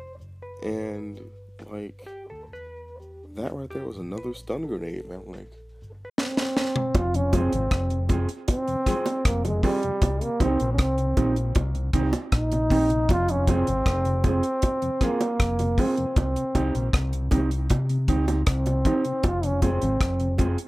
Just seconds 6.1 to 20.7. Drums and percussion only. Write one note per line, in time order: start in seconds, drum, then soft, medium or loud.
6.18 snare medium
6.37 snare medium
6.57 snare medium
6.76 mid tom medium
6.95 kick loud
6.95 closed hi-hat medium
6.95 high bongo medium
7.14 closed hi-hat soft
7.33 kick medium
7.33 closed hi-hat medium
7.33 high bongo medium
7.52 closed hi-hat medium
7.71 kick loud
7.71 cross-stick loud
7.71 closed hi-hat medium
7.90 closed hi-hat soft
8.09 kick loud
8.09 closed hi-hat medium
8.09 high bongo soft
8.09 low bongo medium
8.29 closed hi-hat soft
8.48 kick loud
8.48 closed hi-hat medium
8.48 high bongo medium
8.68 closed hi-hat soft
8.86 kick medium
8.86 cross-stick medium
8.86 closed hi-hat medium
9.06 closed hi-hat soft
9.06 high bongo medium
9.25 kick loud
9.25 cross-stick loud
9.25 closed hi-hat medium
9.45 closed hi-hat medium
9.45 high bongo soft
9.63 kick medium
9.63 open hi-hat medium
9.63 low bongo medium
9.83 closed hi-hat soft
10.02 kick loud
10.02 closed hi-hat medium
10.02 high bongo medium
10.21 closed hi-hat soft
10.40 kick medium
10.40 closed hi-hat medium
10.40 high bongo medium
10.60 closed hi-hat soft
10.78 kick loud
10.78 cross-stick loud
10.78 closed hi-hat medium
10.98 closed hi-hat soft
11.17 kick medium
11.17 closed hi-hat medium
11.17 high bongo soft
11.17 low bongo medium
11.36 closed hi-hat soft
11.55 kick loud
11.55 closed hi-hat medium
11.55 high bongo medium
11.75 closed hi-hat soft
11.93 kick medium
11.93 closed hi-hat medium
12.13 closed hi-hat medium
12.13 high bongo medium
12.32 kick loud
12.32 cross-stick loud
12.32 closed hi-hat medium
12.52 closed hi-hat medium
12.52 high bongo soft
12.70 kick medium
12.70 open hi-hat medium
12.70 low bongo medium
12.90 closed hi-hat soft
13.09 kick loud
13.09 closed hi-hat medium
13.09 high bongo medium
13.28 closed hi-hat soft
13.47 kick medium
13.47 closed hi-hat medium
13.47 high bongo medium
13.67 closed hi-hat soft
13.86 kick loud
13.86 cross-stick loud
13.86 closed hi-hat medium
14.05 closed hi-hat soft
14.24 kick medium
14.24 closed hi-hat medium
14.24 high bongo soft
14.24 low bongo medium
14.43 closed hi-hat soft
14.62 kick loud
14.62 closed hi-hat medium
14.62 high bongo medium
14.82 closed hi-hat soft
15.01 kick medium
15.01 cross-stick medium
15.01 closed hi-hat medium
15.21 closed hi-hat soft
15.21 high bongo medium
15.40 kick loud
15.40 cross-stick loud
15.40 closed hi-hat medium
15.59 closed hi-hat medium
15.59 high bongo soft
15.78 kick medium
15.78 open hi-hat medium
15.78 low bongo medium
15.97 closed hi-hat soft
16.16 kick loud
16.16 closed hi-hat medium
16.16 high bongo medium
16.36 closed hi-hat medium
16.55 kick medium
16.55 closed hi-hat medium
16.55 high bongo medium
16.75 closed hi-hat soft
16.93 kick loud
16.93 cross-stick loud
16.93 closed hi-hat medium
17.13 closed hi-hat soft
17.31 kick loud
17.31 closed hi-hat medium
17.31 high bongo soft
17.31 low bongo medium
17.51 closed hi-hat soft
17.70 kick loud
17.70 closed hi-hat medium
17.70 high bongo medium
17.89 closed hi-hat soft
18.08 kick medium
18.08 closed hi-hat medium
18.28 closed hi-hat medium
18.28 high bongo medium
18.47 kick loud
18.47 cross-stick medium
18.47 closed hi-hat medium
18.66 closed hi-hat medium
18.66 high bongo soft
18.85 kick loud
18.85 closed hi-hat medium
18.85 low bongo medium
19.05 closed hi-hat soft
19.23 kick loud
19.23 closed hi-hat medium
19.23 high bongo medium
19.43 closed hi-hat soft
19.62 kick medium
19.62 closed hi-hat medium
19.62 high bongo medium
19.82 closed hi-hat medium
20.01 kick loud
20.01 cross-stick loud
20.01 closed hi-hat medium
20.20 closed hi-hat soft
20.38 kick medium
20.38 closed hi-hat medium
20.38 high bongo soft
20.38 low bongo medium
20.58 closed hi-hat medium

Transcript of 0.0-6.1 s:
And like that right there was another stun grenade, man. Like